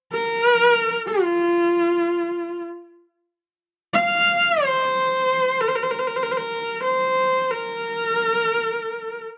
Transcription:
0.13 1.03 A#4 medium
1.07 2.61 F4 medium
3.94 4.65 F5 medium
4.64 5.62 C5 medium
5.60 5.69 A#4 medium
5.68 5.77 C5 medium
5.75 5.84 A#4 medium
5.83 5.92 C5 medium
5.91 6.00 A#4 medium
5.99 6.08 C5 medium
6.07 6.18 A#4 medium
6.16 6.24 C5 medium
6.23 6.33 A#4 medium
6.31 6.38 C5 medium
6.37 6.82 A#4 medium
6.83 7.52 C5 medium
7.51 9.23 A#4 medium

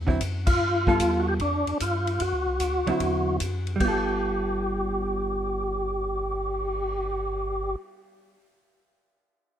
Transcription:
0.00 0.19 E2 medium
0.07 0.19 D3 medium
0.07 0.20 F#3 medium
0.07 0.20 C4 medium
0.07 0.20 E4 medium
0.07 kick medium
0.21 0.60 F#2 medium
0.21 kick soft
0.21 hi-hat pedal medium
0.21 ride medium
0.47 1.22 F4 loud
0.47 kick medium
0.47 crash medium
0.60 0.99 G2 medium
0.87 1.38 G3 medium
0.87 1.38 B3 medium
0.87 1.38 F4 medium
0.87 1.38 A4 medium
0.87 kick medium
0.99 1.39 E2 medium
0.99 kick soft
0.99 hi-hat pedal medium
0.99 ride medium
1.20 1.27 F#4 medium
1.28 1.34 G4 loud
1.39 1.65 F2 medium
1.39 1.78 D4 loud
1.39 kick soft
1.39 ride medium
1.66 1.73 F2 soft
1.66 ride medium
1.80 2.19 G2 medium
1.80 2.22 F4 medium
1.80 kick soft
1.80 hi-hat pedal medium
1.80 ride medium
2.07 ride soft
2.20 2.33 F#2 medium
2.20 3.37 F#4 loud
2.20 kick soft
2.20 ride medium
2.32 2.46 D2 medium
2.46 2.59 C2 medium
2.60 2.84 D2 medium
2.60 kick soft
2.60 hi-hat pedal medium
2.60 ride medium
2.85 2.92 D2 soft
2.85 3.38 D3 medium
2.85 3.37 F#3 medium
2.85 3.38 C4 medium
2.85 3.38 E4 medium
2.85 ride soft
3.00 3.39 E2 medium
3.00 kick soft
3.00 ride medium
3.40 3.79 F#2 medium
3.40 kick soft
3.40 hi-hat pedal medium
3.40 ride medium
3.67 ride soft
3.76 8.35 G3 medium
3.80 7.75 G1 medium
3.80 8.40 B3 medium
3.80 7.75 G4 medium
3.80 kick medium
3.80 crash medium
3.85 8.44 F4 medium
3.85 8.47 A4 medium
4.07 cymbal swell soft

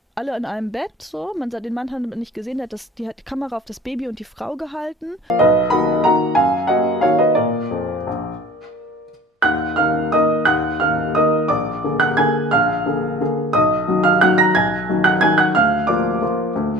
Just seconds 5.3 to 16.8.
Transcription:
5.39 5.71 B1 medium
5.39 5.70 B4 medium
5.39 5.72 D#5 medium
5.70 6.02 D#3 soft
5.70 6.02 A#3 soft
5.70 6.02 F#4 soft
5.70 6.02 F#5 medium
5.70 6.04 B5 medium
6.04 6.34 D#3 soft
6.04 6.34 A#3 soft
6.04 6.34 F#4 soft
6.04 6.34 F#5 medium
6.04 6.36 A#5 medium
6.35 6.68 F#2 medium
6.35 6.66 F5 medium
6.35 6.68 G#5 medium
6.67 6.99 A#3 soft
6.67 7.00 F#4 soft
6.67 7.00 D#5 medium
6.67 7.02 F#5 medium
7.01 7.33 D#3 soft
7.01 7.34 A#3 soft
7.01 7.34 F#4 soft
7.01 7.19 C#5 medium
7.01 7.19 F5 medium
7.19 7.35 B4 medium
7.19 7.36 D#5 medium
7.35 7.61 A#2 soft
7.35 7.64 A#3 soft
7.35 9.05 A#4 soft
7.35 9.08 D5 medium
7.71 7.96 F2 soft
8.07 8.31 A#1 soft
9.42 9.77 D#2 medium
9.42 9.75 F#5 medium
9.42 9.77 F#6 medium
9.76 10.09 D#3 soft
9.76 10.10 A#3 soft
9.76 10.10 A#4 soft
9.76 10.11 F5 medium
9.76 10.12 F6 medium
10.12 10.44 D#3 soft
10.12 10.44 A#3 soft
10.12 10.44 A#4 soft
10.12 10.45 D#5 medium
10.12 10.47 D#6 medium
10.45 10.80 D#2 medium
10.45 10.78 F#5 medium
10.45 10.80 F#6 medium
10.80 11.13 D#3 soft
10.80 11.13 A#3 soft
10.80 11.13 A#4 soft
10.80 11.13 F5 medium
10.80 11.15 F6 medium
11.15 11.47 D#3 soft
11.15 11.47 A#3 soft
11.15 11.47 A#4 medium
11.15 11.48 D#5 medium
11.15 11.50 D#6 medium
11.48 11.83 A#1 medium
11.48 11.97 D5 medium
11.48 12.00 D6 medium
11.84 12.15 D3 soft
11.84 12.15 A#3 soft
11.84 12.16 G#4 soft
12.00 12.17 F#5 medium
12.00 12.18 F#6 medium
12.17 12.49 D3 soft
12.17 12.49 A#3 soft
12.17 12.50 G#4 soft
12.17 12.50 G#5 medium
12.17 12.52 G#6 medium
12.51 12.85 A#1 medium
12.51 13.50 F5 medium
12.51 13.54 F6 medium
12.86 13.17 D3 soft
12.86 13.17 A#3 soft
12.86 13.17 G#4 soft
13.21 13.51 D3 soft
13.21 13.51 A#3 soft
13.21 13.51 G#4 soft
13.53 13.86 B1 medium
13.53 14.01 D#5 medium
13.53 14.04 D#6 medium
13.88 14.19 D#3 soft
13.88 14.19 F#3 soft
13.88 14.19 F#4 soft
14.04 14.21 F5 medium
14.04 14.21 F6 medium
14.21 14.53 D#3 soft
14.21 14.53 F#3 soft
14.21 14.53 F#4 soft
14.21 14.38 F#5 medium
14.21 14.39 F#6 medium
14.38 14.55 A#5 medium
14.38 14.55 A#6 medium
14.55 14.88 B1 medium
14.55 15.02 G#5 medium
14.55 15.05 G#6 medium
14.89 15.19 D#3 soft
14.89 15.20 F#3 soft
14.89 15.20 F#4 soft
15.04 15.21 F#5 medium
15.04 15.22 F#6 medium
15.21 15.53 D#3 soft
15.21 15.53 F#3 soft
15.21 15.53 F#4 soft
15.21 15.38 G#5 medium
15.21 15.39 G#6 loud
15.38 15.54 F#5 medium
15.38 15.55 F#6 medium
15.55 15.88 D2 medium
15.55 15.87 F5 medium
15.55 15.88 F6 medium
15.87 16.19 F3 soft
15.87 16.19 A#3 soft
15.87 16.19 F4 soft
15.87 16.80 D5 medium
15.87 16.80 D6 medium
16.22 16.52 F3 soft
16.22 16.52 A#3 soft
16.22 16.53 F4 medium
16.56 16.80 D2 medium

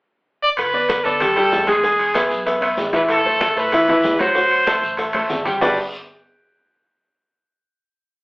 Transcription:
0.42 0.49 D5 loud
0.57 1.01 G1 medium
0.57 1.06 B4 loud
0.57 high bongo medium
0.57 high conga soft
0.57 high timbale medium
0.57 long guiro medium
0.57 maracas medium
0.73 0.99 B3 medium
0.73 0.99 B4 medium
0.73 1.00 D5 medium
0.73 high conga soft
0.73 maracas soft
0.89 high bongo medium
0.89 high conga loud
0.89 high timbale medium
0.89 low timbale medium
0.89 short guiro medium
0.89 maracas medium
1.04 1.49 D2 medium
1.04 1.18 B3 medium
1.04 1.70 A4 medium
1.04 1.18 B4 medium
1.04 1.18 D5 medium
1.04 high bongo soft
1.04 short guiro medium
1.20 1.34 G3 medium
1.20 1.34 G4 medium
1.20 1.34 G5 medium
1.20 high bongo medium
1.20 high conga soft
1.20 low conga medium
1.20 high timbale medium
1.20 long guiro medium
1.20 maracas medium
1.36 1.62 G3 medium
1.36 1.62 G4 medium
1.36 1.62 G5 medium
1.36 high bongo soft
1.36 high conga soft
1.36 high timbale medium
1.36 maracas soft
1.52 2.25 E2 medium
1.52 high bongo soft
1.52 low bongo medium
1.52 high conga medium
1.52 low timbale medium
1.52 short guiro medium
1.52 maracas medium
1.67 1.80 G#3 medium
1.67 1.81 G#4 medium
1.67 2.63 G#4 medium
1.67 1.81 G#5 medium
1.67 high conga medium
1.67 high timbale medium
1.67 short guiro medium
1.67 maracas soft
1.83 2.09 G#3 medium
1.83 2.09 G#4 medium
1.83 2.10 G#5 medium
1.83 high bongo medium
1.83 high conga soft
1.83 long guiro medium
1.83 maracas medium
1.99 high conga soft
1.99 high timbale medium
1.99 maracas soft
2.14 2.41 B3 medium
2.14 2.41 B4 medium
2.14 2.41 E5 medium
2.14 high bongo medium
2.14 high conga loud
2.14 high timbale medium
2.14 low timbale medium
2.14 short guiro medium
2.14 maracas medium
2.30 2.75 B1 medium
2.30 high bongo soft
2.30 high conga soft
2.30 short guiro medium
2.30 maracas soft
2.46 2.59 B3 medium
2.46 2.59 B4 medium
2.46 2.59 E5 medium
2.46 high bongo medium
2.46 high conga soft
2.46 high timbale medium
2.46 long guiro medium
2.46 maracas medium
2.61 2.87 B3 medium
2.61 2.88 B4 medium
2.61 2.88 E5 medium
2.61 high bongo soft
2.61 high conga soft
2.61 high timbale medium
2.61 maracas soft
2.77 3.51 A1 medium
2.77 high bongo soft
2.77 low bongo medium
2.77 high conga medium
2.77 low timbale medium
2.77 short guiro medium
2.77 maracas medium
2.93 3.19 E3 medium
2.93 3.19 E4 medium
2.93 3.01 B4 medium
2.93 3.19 E5 medium
2.93 high conga medium
2.93 high timbale medium
2.93 short guiro medium
2.93 maracas soft
3.08 3.54 A4 loud
3.08 high bongo medium
3.08 high conga soft
3.08 high timbale medium
3.08 long guiro medium
3.08 maracas medium
3.25 3.51 A3 medium
3.25 3.51 A4 medium
3.25 3.51 C5 medium
3.25 high conga soft
3.25 maracas soft
3.41 high bongo medium
3.41 high conga loud
3.41 high timbale medium
3.41 low timbale medium
3.41 short guiro medium
3.41 maracas medium
3.56 4.01 A2 medium
3.56 3.69 A3 medium
3.56 3.69 A4 medium
3.56 4.17 B4 loud
3.56 3.70 C5 medium
3.56 high bongo soft
3.56 short guiro medium
3.56 maracas soft
3.72 3.86 E3 medium
3.72 3.86 E4 medium
3.72 3.86 E5 medium
3.72 high bongo medium
3.72 high conga soft
3.72 low conga medium
3.72 high timbale medium
3.72 long guiro medium
3.72 maracas medium
3.88 4.15 E3 medium
3.88 4.14 E4 medium
3.88 4.15 E5 medium
3.88 high bongo soft
3.88 high conga soft
3.88 low conga medium
3.88 high timbale medium
3.88 maracas soft
4.03 4.77 D2 medium
4.03 high bongo soft
4.03 low bongo medium
4.03 high conga medium
4.03 low timbale medium
4.03 short guiro medium
4.03 maracas medium
4.19 4.33 F#3 medium
4.19 4.33 F#4 medium
4.19 5.11 C5 loud
4.19 4.33 F#5 medium
4.19 high conga medium
4.19 high timbale medium
4.19 short guiro medium
4.35 4.61 F#3 medium
4.35 4.61 F#4 medium
4.35 4.61 F#5 medium
4.35 high bongo medium
4.35 high conga soft
4.35 long guiro medium
4.35 maracas medium
4.51 high conga soft
4.51 high timbale medium
4.51 maracas soft
4.66 4.92 A3 medium
4.66 4.93 A4 medium
4.66 4.93 C5 medium
4.66 high bongo medium
4.66 high conga loud
4.66 high timbale medium
4.66 low timbale medium
4.66 short guiro medium
4.66 maracas medium
4.82 5.26 A1 medium
4.82 high bongo soft
4.82 high conga soft
4.82 short guiro medium
4.82 maracas soft
4.97 5.11 A3 medium
4.97 5.11 A4 medium
4.97 5.11 C5 medium
4.97 high bongo medium
4.97 high conga soft
4.97 high timbale medium
4.97 long guiro medium
4.97 maracas medium
5.13 5.40 A3 medium
5.13 5.40 A4 medium
5.13 5.40 C5 medium
5.13 high bongo soft
5.13 high conga medium
5.13 high timbale medium
5.13 maracas soft
5.29 5.58 G1 medium
5.29 high bongo soft
5.29 low bongo medium
5.29 low conga medium
5.29 low timbale medium
5.29 short guiro medium
5.29 maracas medium
5.45 5.58 G3 medium
5.45 5.58 G4 medium
5.45 5.59 G5 medium
5.45 low conga medium
5.45 high timbale medium
5.45 short guiro medium
5.45 maracas soft
5.61 5.76 G1 medium
5.61 5.76 G3 medium
5.61 5.76 D4 medium
5.61 5.76 F#4 medium
5.61 5.77 G4 medium
5.61 5.77 B4 medium
5.61 5.76 D5 loud
5.61 low bongo loud
5.61 low conga medium
5.61 low timbale loud
5.61 long guiro loud
5.61 maracas loud

